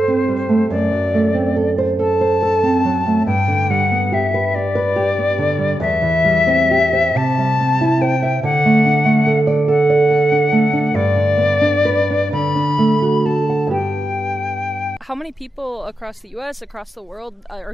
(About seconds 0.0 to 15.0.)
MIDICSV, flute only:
0, 0, Header, 1, 2, 480
1, 0, Start_track
1, 0, Key_signature, 1, "major"
1, 0, Tempo, 863309
1, 386, Time_signature, 6, 3, 24, 8
1, 1347, Tempo, 846262
1, 3267, Tempo, 891530
1, 4227, Tempo, 837989
1, 6147, Tempo, 930233
1, 8224, End_track
2, 0, Start_track
2, 0, Title_t, "Flute"
2, 0, Program_c, 0, 73
2, 0, Note_on_c, 0, 72, 82
2, 389, Note_off_c, 0, 72, 0
2, 393, Note_on_c, 0, 74, 89
2, 949, Note_off_c, 0, 74, 0
2, 1111, Note_on_c, 0, 81, 97
2, 1805, Note_off_c, 0, 81, 0
2, 1825, Note_on_c, 0, 79, 109
2, 2074, Note_on_c, 0, 78, 100
2, 2083, Note_off_c, 0, 79, 0
2, 2320, Note_on_c, 0, 76, 86
2, 2328, Note_off_c, 0, 78, 0
2, 2553, Note_on_c, 0, 74, 99
2, 2562, Note_off_c, 0, 76, 0
2, 3266, Note_off_c, 0, 74, 0
2, 3270, Note_on_c, 0, 76, 118
2, 4000, Note_on_c, 0, 81, 120
2, 4008, Note_off_c, 0, 76, 0
2, 4470, Note_on_c, 0, 79, 102
2, 4478, Note_off_c, 0, 81, 0
2, 4707, Note_off_c, 0, 79, 0
2, 4713, Note_on_c, 0, 78, 117
2, 5262, Note_off_c, 0, 78, 0
2, 5432, Note_on_c, 0, 78, 110
2, 6152, Note_on_c, 0, 74, 114
2, 6160, Note_off_c, 0, 78, 0
2, 6858, Note_off_c, 0, 74, 0
2, 6861, Note_on_c, 0, 83, 109
2, 7341, Note_on_c, 0, 81, 90
2, 7349, Note_off_c, 0, 83, 0
2, 7580, Note_off_c, 0, 81, 0
2, 7583, Note_on_c, 0, 79, 95
2, 8224, Note_off_c, 0, 79, 0
2, 8224, End_track
0, 0, End_of_file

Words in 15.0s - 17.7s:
how many people across the U.S., across the world, uh, are